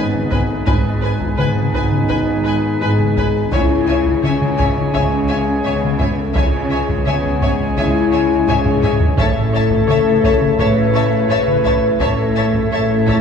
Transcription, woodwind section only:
Already playing: D#4 G#4 B4 G#5
0.66 D#4 G#4 B4 G#5
3.53 C#4 G#4 C#5 G#5
6.36 C#4 G#4 C#5 G#5
9.17 E4 A4 C#5 E5
12.00 E4 A4 C#5 E5

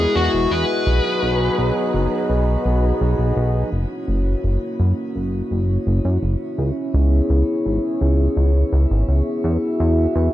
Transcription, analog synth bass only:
0.16 E2
0.33 E1
0.51 E2
0.87 B1
1.22 B1
1.58 B1
1.94 F#1
2.30 B1
2.65 B1
3.01 B1
3.19 B1
3.37 B1
3.72 F#1
4.08 F#1
4.44 F#1
4.80 F#2
5.15 F#1
5.51 F#1
5.87 F#1
6.05 F#2
6.23 F#1
6.58 C#2
6.94 C#2
7.30 C#2
7.66 G#1
8.01 C#2
8.37 C#2
8.73 C#2
8.91 G#1
9.08 C#2
9.44 E2
9.80 E2
10.15 E2

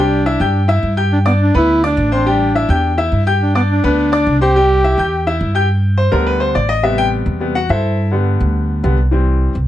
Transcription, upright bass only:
Already playing: C2
0.40 G2
0.83 G2
1.54 D2
1.97 A1
2.69 E2
3.12 G2
3.84 D2
4.27 C2
4.98 E2
5.41 G2
6.12 D2
6.55 A1
7.26 E2
7.69 G2
8.40 D2
8.84 C2
9.55 C2

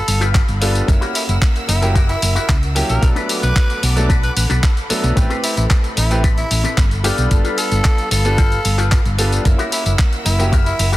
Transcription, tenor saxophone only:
Already playing: A4
1.15 E4
1.29 E4
1.69 E4
2.09 E4
2.36 E4
2.89 A#4
3.43 B4
4.23 B4
4.37 B4
5.44 E4
5.57 E4
5.97 E4
6.38 E4
7.04 G4
7.18 G4
7.58 A4
8.11 A4
9.72 E4
9.86 E4
10.25 E4
10.66 E4
10.93 E4

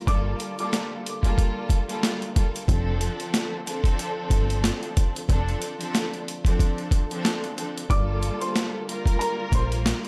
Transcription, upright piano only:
0.07 D5 D6
0.60 D5 D6
7.90 D5 D6
8.41 C5 C6
9.19 A#4 A#5
9.55 C5 C6

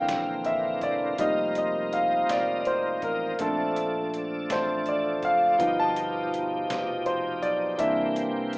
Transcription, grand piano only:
Already playing: E3 A#3 D4 F5 G5
0.46 E5
0.83 D5
1.18 G3 A#3 D#4 D#5
1.58 D#5
1.93 F5
2.30 D5
2.60 D5
2.67 C5
3.04 A#4
3.39 A3 C4 D4 A4
4.50 A3 C4 D4 C5
4.89 D5
5.25 F5
5.59 F3 B3 D#4
5.79 A5
7.06 C5
7.42 D5
7.78 E3 A#3 D4 E5

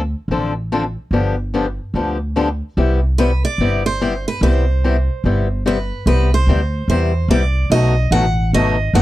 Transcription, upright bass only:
Already playing: D2
0.28 A1
1.11 G1
1.94 D2
2.77 C2
3.58 G1
4.41 C2
5.24 G1
6.06 C2
6.47 D2
6.88 E2
7.28 C2
7.70 B1
8.11 A1
8.53 G#1
8.93 F#1

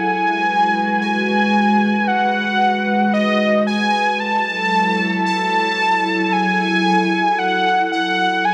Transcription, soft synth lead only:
Already playing: G#5
1.01 G#5
2.07 F#5
3.14 D#5
3.67 G#5
4.20 A5
5.26 A5
6.32 G#5
7.38 F#5
7.92 F#5
8.45 G#5

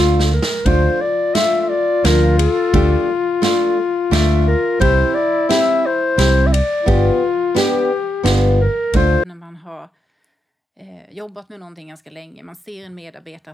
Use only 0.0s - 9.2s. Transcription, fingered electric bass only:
Already playing: D2
0.65 D2
2.04 D2
2.74 D2
4.12 D2
4.81 C2
6.18 C2
6.88 G1
8.24 G1
8.94 D2

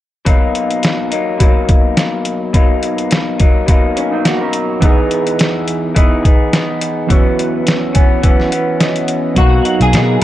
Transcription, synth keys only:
4.80 E3 B3 D#4
4.85 G#4
7.07 E3 B3 C#4
7.12 F#4
7.95 G#5
8.24 F#5
8.80 D#5
9.35 F#3 B3 D#4
9.39 A#5

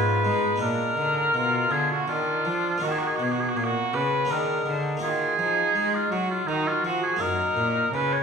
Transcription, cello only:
Already playing: G#2
0.25 G#3
0.61 A#2
0.98 D3
1.35 B2
1.73 D3
2.09 D#3
2.46 F3
2.83 D#3
3.20 B2
3.57 A#2
3.95 C#3
4.30 D#3
4.66 D3
5.02 D#3
5.39 F3
5.75 G#3
6.11 F#3
6.47 D#3
6.84 F3
7.20 F#2
7.57 A#2
7.93 C#3

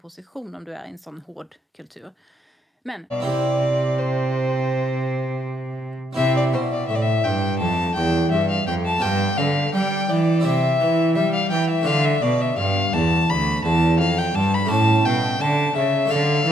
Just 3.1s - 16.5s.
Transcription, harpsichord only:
Already playing: B2 G4
3.20 C4 E4 G4
3.25 C3
6.13 C4 E4 G4
6.17 C3
6.53 B2
6.89 A2
7.25 G2
7.60 F2
7.96 E2
8.32 G2
8.67 F2
8.98 B3 F4 G4
9.03 G2
9.38 D3
9.74 G3
10.09 E3
10.40 C4 E4 G4
10.44 C3
10.80 E3
11.15 G3
11.50 E3
11.81 A3 D4 F4
11.86 D3
12.22 B2
12.57 G2
12.94 E2
13.29 D2
13.64 E2
13.99 F2
14.35 G2
14.66 A3 C#4 G4
14.70 A2
15.05 B2
15.40 D3
15.75 C#3
16.05 A3 D4 A4
16.10 D3
16.45 E3

